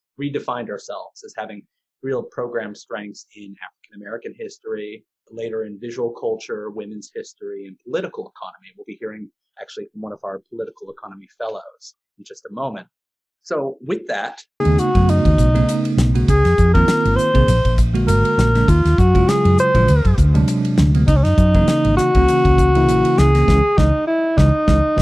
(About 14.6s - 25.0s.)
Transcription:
Already playing: tine electric piano C#3 A3 B3 D#4, alto saxophone G#4
14.65 fretless electric bass D#2, ride
14.78 alto saxophone F#4, hi-hat pedal
14.94 fretless electric bass F#2, tine electric piano C#3 A3 B3 F#4, kick, ride
15.09 alto saxophone D#4, hi-hat pedal, ride
15.25 fretless electric bass D#2, kick, ride
15.38 fretless electric bass B1, kick, hi-hat pedal
15.55 tine electric piano C#3 A3 B3 D#4, ride
15.69 hi-hat pedal, ride
15.85 ride
15.97 fretless electric bass B1, snare, hi-hat pedal
16.14 tine electric piano C#3 A3 B3 F#4, ride
16.28 fretless electric bass C#2, alto saxophone G#4, kick, hi-hat pedal, ride
16.45 fretless electric bass F2, snare, ride
16.58 fretless electric bass F2, kick, hi-hat pedal
16.74 tine electric piano D#3 A#3 C4 F4, alto saxophone A#4, kick, ride
16.88 snare, hi-hat pedal, ride
17.05 fretless electric bass G#1, ride
17.16 alto saxophone C5, hi-hat pedal
17.34 fretless electric bass C2, tine electric piano D#3 A#3 C4 G#4, kick, ride
17.48 fretless electric bass A#1, hi-hat pedal, ride
17.65 fretless electric bass A#1, kick, ride
17.78 kick, hi-hat pedal
17.93 tine electric piano D3 G#3 A#3 F#4, ride
18.07 fretless electric bass G#1, alto saxophone A#4, hi-hat pedal, ride
18.25 ride
18.38 fretless electric bass A#1, snare, hi-hat pedal
18.54 tine electric piano D3 G#3 A#3 D4, snare, ride
18.68 fretless electric bass D#2, alto saxophone F4, kick, hi-hat pedal, ride
18.85 fretless electric bass D#2, snare, ride
18.98 fretless electric bass F#2, alto saxophone F#4, kick, hi-hat pedal
19.14 tine electric piano C#3 F#3 G#3 F4, kick, ride
19.29 alto saxophone G#4, snare, hi-hat pedal, ride
19.45 fretless electric bass F#2, ride
19.58 alto saxophone C5, hi-hat pedal
19.74 fretless electric bass A#1, tine electric piano C#3 F#3 G#3 F4, kick, ride
19.88 fretless electric bass D2, hi-hat pedal, ride
20.05 fretless electric bass F#2, kick, ride
20.18 fretless electric bass D2, kick, hi-hat pedal
20.34 tine electric piano C3 F#3 G#3 D4, ride
20.48 hi-hat pedal, ride
20.65 ride
20.77 fretless electric bass D2, snare, hi-hat pedal
20.95 tine electric piano C3 F#3 G#3 B3, ride
21.08 fretless electric bass C#2, alto saxophone D#4, kick, hi-hat pedal, ride
21.16 alto saxophone C#4
21.23 fretless electric bass F#2, alto saxophone D#4, snare, ride
21.37 fretless electric bass F#2, kick, hi-hat pedal
21.54 tine electric piano C#3 E3 A#3 D#4, kick, ride
21.68 snare, hi-hat pedal, ride
21.85 fretless electric bass G#1, ride
21.97 alto saxophone F#4, muted fretless electric bass stroke, snare, hi-hat pedal
22.15 fretless electric bass C#2, tine electric piano C#3 E3 A#3 C#4, kick, ride
22.28 hi-hat pedal, ride
22.45 fretless electric bass C#2, kick, ride
22.58 kick, hi-hat pedal
22.75 tine electric piano C#3 E3 A#3 E4, ride
22.88 fretless electric bass A#1, hi-hat pedal, ride
23.05 ride
23.18 fretless electric bass C#2, alto saxophone G#4, snare, hi-hat pedal
23.34 tine electric piano C#3 E3 A#3 C#4, snare, ride
23.48 fretless electric bass C#2, tine electric piano C#3 E3 G#3, kick, snare
23.78 fretless electric bass C#2, tine electric piano C#3 E3 G#3, alto saxophone D#4, kick, snare
24.07 alto saxophone E4
24.37 fretless electric bass C#2, tine electric piano C#3 E3 G#3, alto saxophone D#4, kick, snare
24.67 fretless electric bass C#2, tine electric piano C#3 E3 G#3, kick, snare
24.97 fretless electric bass C#2, tine electric piano C#3 E3 G#3, kick, snare

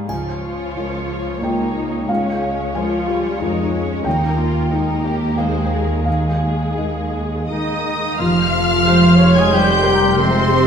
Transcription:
Already playing: felt piano G#2 G#3 D#4 A#4 D#5 F5 A#5 C6
0.08 double bass section C#2, cello section C#2, felt piano C#2 G#5, viola section F3, violin section F4 C#5, triangle
0.43 viola section F3
0.76 felt piano G#3 F4 A#4
1.42 felt piano G#3 F4 A#4 G5, viola section A#3, violin section D#4
1.75 viola section A#3
2.08 felt piano C#2 F5, viola section G#3, violin section C#4 C#5
2.75 viola section F3, felt piano G#3 F4 A#4 G#5, violin section F4
3.08 viola section G3
3.39 cello section F2, viola section G#3, felt piano G#3 F4 A#4, violin section D#4
3.74 violin section C#4
4.04 cello section D#2, double bass section D#2, felt piano D#2 G5, viola section A#3, violin section D#4 A#4
4.39 violin section F4
4.69 felt piano G#3 D#4 A#4, viola section A#3, violin section D#4 A#4
5.04 violin section G4
5.37 viola section G#3, felt piano G#3 D#4 A#4 F5, violin section G#4 C5
5.71 violin section A#4
6.05 felt piano D#2 F5, viola section G#3, violin section G#4
6.77 felt piano G#3 D#4 A#4 D#5
7.48 cello section D#3, french horn section D#3, felt piano G#3 D#4 A#4, oboe D#4, violin section D#5 D#6
8.19 double bass section F1, felt piano F2, french horn section F3, cello section F3, oboe F4, clarinet G4, violin section F5 F6, flute C6
8.86 felt piano G#3 G4, viola section C5
9.19 viola section C#5
9.34 cello section G#3, french horn section G#3, oboe G#4, violin section G#5 G#6
9.51 cello section G3, felt piano G3 G4, french horn section G3, oboe G4, viola section C5, violin section G5 G6
9.83 viola section A#4
10.18 felt piano F2, cello section C3, french horn section C3, viola section G#3, oboe C4, violin section C5 C6
10.49 viola section G4

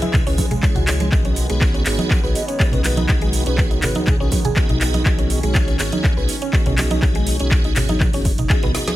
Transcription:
Already playing: analog synth pad C#3 G#3 D#5, tonewheel organ E4 G#4 B4
0.02 synth arpeggio sound E4, closed hi-hat, high conga, shaker
0.13 kick, clap, high conga, low conga, shaker
0.26 analog synth bass C#2, synth arpeggio sound C#4, tonewheel organ E4 G#4 B4, open hi-hat, shaker
0.38 kick, open hi-hat, high conga, shaker
0.51 synth arpeggio sound G#3, closed hi-hat, low conga, shaker
0.63 synth arpeggio sound G#3, tonewheel organ E4 G#4 C#5, kick, clap, shaker
0.75 analog synth bass C#2, synth arpeggio sound F#4, closed hi-hat, high conga, low conga, shaker
0.87 tonewheel organ E4 G#4 C#5, clap, open hi-hat, shaker
1.00 synth arpeggio sound G#3, closed hi-hat, high conga, shaker
1.12 analog synth bass B1, analog synth pad D#3 B3, tonewheel organ B3 D#4 F#4 G#4 D#5, kick, clap, shaker
1.25 synth arpeggio sound C#4, closed hi-hat, high conga, shaker
1.36 open hi-hat, shaker
1.50 analog synth bass B1, synth arpeggio sound G#3, tonewheel organ B3 D#4 F#4 G#4 C#5, closed hi-hat, shaker
1.61 kick, clap, shaker
1.74 synth arpeggio sound C#4, closed hi-hat, shaker
1.86 analog synth bass G#1, tonewheel organ B3 D#4 F#4 G#4 C#5, clap, open hi-hat, shaker
1.98 synth arpeggio sound D#4, closed hi-hat, high conga, shaker
2.11 kick, clap, shaker
2.24 analog synth bass B1, tonewheel organ B3 D#4 F#4 G#4 C#5, synth arpeggio sound B4, shaker
2.35 bansuri D#5, open hi-hat, shaker
2.48 synth arpeggio sound C#4, bansuri C#5, closed hi-hat, shaker
2.60 tonewheel organ B3 D#4 F#4 G#4 D#5, kick, clap, shaker
2.72 analog synth bass B1, synth arpeggio sound C#4, bansuri B4, closed hi-hat, low conga, shaker
2.84 tonewheel organ B3 D#4 F#4 G#4 D#5, bansuri B4, clap, open hi-hat, high conga, shaker
2.97 synth arpeggio sound D#4, closed hi-hat, high conga, shaker
3.09 analog synth bass B1, tonewheel organ B3 D#4 F#4 G#4 D#5, kick, clap, shaker
3.22 synth arpeggio sound G#3, closed hi-hat, high conga, shaker
3.33 open hi-hat, shaker
3.46 analog synth bass B1, tonewheel organ B3 D#4 F#4 G#4 C#5, synth arpeggio sound C#4, bansuri B4, closed hi-hat, shaker
3.58 kick, clap, shaker
3.71 synth arpeggio sound D#4, closed hi-hat, shaker
3.82 analog synth bass G#1, tonewheel organ B3 D#4 F#4 G#4 C#5, bansuri B4, clap, open hi-hat, low conga, shaker
3.95 synth arpeggio sound D#4, closed hi-hat, high conga, shaker
4.07 bansuri G#4, kick, clap, high conga, low conga, shaker
4.20 analog synth bass B1, tonewheel organ B3 D#4 F#4 G#4 C#5, synth arpeggio sound C#4, bansuri G#4, shaker
4.32 kick, open hi-hat, high conga, shaker
4.45 synth arpeggio sound G#4, closed hi-hat, low conga, shaker
4.56 tonewheel organ B3 D#4 F#4 G#4 D#5, kick, clap, shaker
4.69 analog synth bass B1, synth arpeggio sound D#4, closed hi-hat, high conga, low conga, shaker
4.81 tonewheel organ B3 D#4 F#4 G#4 D#5, clap, open hi-hat, shaker
4.94 synth arpeggio sound D#4, closed hi-hat, high conga, shaker
5.06 analog synth bass B1, tonewheel organ B3 D#4 F#4 G#4 D#5, analog synth pad C#4, kick, clap, shaker
5.18 synth arpeggio sound C#4, closed hi-hat, high conga, shaker
5.30 open hi-hat, shaker
5.43 analog synth bass B1, synth arpeggio sound G#3, tonewheel organ B3 D#4 F#4 G#4 C#5, closed hi-hat, shaker
5.55 kick, clap, shaker
5.68 synth arpeggio sound C#4, closed hi-hat, shaker
5.79 analog synth bass G#1, tonewheel organ B3 D#4 F#4 G#4 C#5, clap, open hi-hat, shaker
5.92 synth arpeggio sound D#4, closed hi-hat, high conga, shaker
6.04 kick, clap, shaker
6.17 analog synth bass B1, tonewheel organ B3 D#4 F#4 G#4 C#5, synth arpeggio sound B4, shaker
6.29 open hi-hat, shaker
6.42 synth arpeggio sound C#4, closed hi-hat, shaker
6.53 tonewheel organ B3 D#4 F#4 G#4 D#5, kick, clap, shaker
6.66 analog synth bass B1, synth arpeggio sound C#4, closed hi-hat, low conga, shaker
6.78 tonewheel organ B3 D#4 F#4 G#4 D#5, clap, open hi-hat, high conga, shaker
6.90 synth arpeggio sound D#4, closed hi-hat, high conga, shaker
7.02 analog synth bass B1, tonewheel organ B3 D#4 F#4 G#4 D#5, kick, clap, shaker
7.15 synth arpeggio sound G#3, closed hi-hat, high conga, shaker
7.27 open hi-hat, shaker
7.39 analog synth bass B1, tonewheel organ B3 D#4 F#4 G#4 C#5, synth arpeggio sound C#4, closed hi-hat, shaker
7.51 kick, clap, shaker
7.64 synth arpeggio sound D#4, closed hi-hat, shaker
7.76 analog synth bass G#1, tonewheel organ B3 D#4 F#4 G#4 C#5, clap, open hi-hat, low conga, shaker
7.89 synth arpeggio sound D#4, closed hi-hat, high conga, shaker
8.00 kick, clap, high conga, low conga, shaker
8.13 analog synth bass F#1, tonewheel organ B3 D#4 F#4 G#4 C#5, synth arpeggio sound C#4, open hi-hat, shaker
8.25 kick, open hi-hat, high conga, shaker
8.38 synth arpeggio sound D#4, closed hi-hat, low conga, shaker
8.50 tonewheel organ B3 D#4 F#4 G#4 D#5, synth arpeggio sound G#4, kick, clap, shaker
8.63 analog synth bass B1, synth arpeggio sound B3, closed hi-hat, high conga, low conga, shaker
8.74 tonewheel organ B3 D#4 F#4 G#4 D#5, snare, open hi-hat, shaker
8.87 synth arpeggio sound G#4, snare, closed hi-hat, high conga, shaker

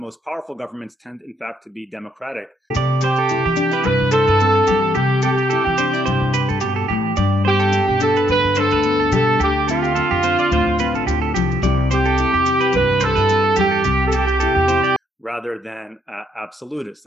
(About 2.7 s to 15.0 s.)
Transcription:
2.75 nylon-string guitar C3, upright bass C3, clean electric guitar D5, maracas
3.01 nylon-string guitar C4, horn section G4, clean electric guitar C5, maracas
3.16 clean electric guitar A4, maracas
3.29 nylon-string guitar E4, maracas
3.46 upright bass E3, clean electric guitar G4
3.56 nylon-string guitar D4, maracas
3.71 nylon-string guitar E4, clean electric guitar B4, maracas
3.84 nylon-string guitar G2, upright bass C3, horn section B4, maracas
4.01 upright bass C3
4.11 nylon-string guitar E4, horn section A4, clean electric guitar C5, maracas
4.27 upright bass G2, clean electric guitar B4, maracas
4.40 nylon-string guitar C4, maracas
4.55 clean electric guitar A4
4.67 upright bass E3, nylon-string guitar G3, clean electric guitar G4, maracas
4.82 clean electric guitar A4
4.95 nylon-string guitar C3, upright bass C3, clean electric guitar G4, horn section G4, maracas
5.22 nylon-string guitar C4, horn section G4, clean electric guitar A4, maracas
5.37 clean electric guitar G4, maracas
5.50 nylon-string guitar E4, clean electric guitar A4, maracas
5.65 upright bass E3, clean electric guitar G4
5.78 nylon-string guitar D4, clean electric guitar C5, maracas
5.93 nylon-string guitar E4, clean electric guitar D5, maracas
6.06 nylon-string guitar G2, upright bass C3, clean electric guitar C5, maracas
6.22 upright bass C3
6.34 clean electric guitar B4, maracas
6.49 upright bass G2, clean electric guitar A4, maracas
6.60 nylon-string guitar B2, clean electric guitar G4, maracas
6.76 clean electric guitar A4
6.88 nylon-string guitar A2, upright bass E3, clean electric guitar G4
7.16 upright bass G2, nylon-string guitar G2, clean electric guitar D5, maracas
7.45 nylon-string guitar B3, horn section G4, clean electric guitar C5
7.60 clean electric guitar A4, maracas
7.73 nylon-string guitar D4, maracas
7.88 upright bass B2, clean electric guitar G4
8.00 nylon-string guitar D4, horn section A4, maracas
8.16 clean electric guitar B4, maracas
8.28 upright bass G2, nylon-string guitar D3, horn section B4, maracas
8.44 upright bass G2
8.55 nylon-string guitar D4, horn section A4, clean electric guitar C5, maracas
8.71 upright bass D2, clean electric guitar B4, maracas
8.83 nylon-string guitar B3, maracas
9.00 clean electric guitar A4
9.12 upright bass B2, nylon-string guitar G3, clean electric guitar G4, horn section A4, maracas
9.27 clean electric guitar A4
9.40 upright bass D2, nylon-string guitar D3, clean electric guitar G4, horn section G4, maracas
9.68 nylon-string guitar C4, horn section F4, clean electric guitar A4, maracas
9.83 clean electric guitar G4, maracas
9.95 nylon-string guitar C4, clean electric guitar A4, maracas
10.11 upright bass F2, clean electric guitar G4
10.23 nylon-string guitar C4, clean electric guitar C5, maracas
10.39 clean electric guitar D5, maracas
10.51 upright bass D2, nylon-string guitar A2, clean electric guitar C5, maracas
10.66 upright bass D2
10.79 nylon-string guitar C4, clean electric guitar B4, maracas
10.94 upright bass A1, clean electric guitar A4, maracas
11.07 upright bass D2, nylon-string guitar C4, clean electric guitar G4, maracas
11.22 clean electric guitar A4
11.34 upright bass C2, nylon-string guitar F3, clean electric guitar G4, maracas
11.51 maracas
11.62 upright bass C2, nylon-string guitar C3 G3 C4 E4 G4, clean electric guitar D5, maracas
11.91 nylon-string guitar C4, horn section G4, clean electric guitar C5, maracas
12.05 clean electric guitar A4, maracas
12.18 nylon-string guitar E4, maracas
12.33 upright bass E2, clean electric guitar G4
12.46 nylon-string guitar E4, maracas
12.61 clean electric guitar B4, maracas
12.73 upright bass C2, nylon-string guitar G2, horn section B4, maracas
12.89 upright bass C2
13.00 nylon-string guitar D4, horn section A4, clean electric guitar C5, maracas
13.15 upright bass G2, nylon-string guitar E4, clean electric guitar B4, maracas
13.29 nylon-string guitar C4, maracas
13.44 clean electric guitar A4
13.56 upright bass E2, nylon-string guitar G3, clean electric guitar G4, horn section G4, maracas
13.71 clean electric guitar A4
13.84 upright bass C2, nylon-string guitar C3, clean electric guitar G4, maracas
14.06 horn section A4
14.12 nylon-string guitar C4, horn section G4, clean electric guitar A4, maracas
14.27 clean electric guitar G4, maracas
14.40 nylon-string guitar E4, clean electric guitar A4, maracas
14.55 upright bass E2, clean electric guitar G4
14.68 nylon-string guitar E4, clean electric guitar C5, maracas
14.84 clean electric guitar D5, maracas

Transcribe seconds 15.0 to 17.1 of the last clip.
rather than uh, absolutist.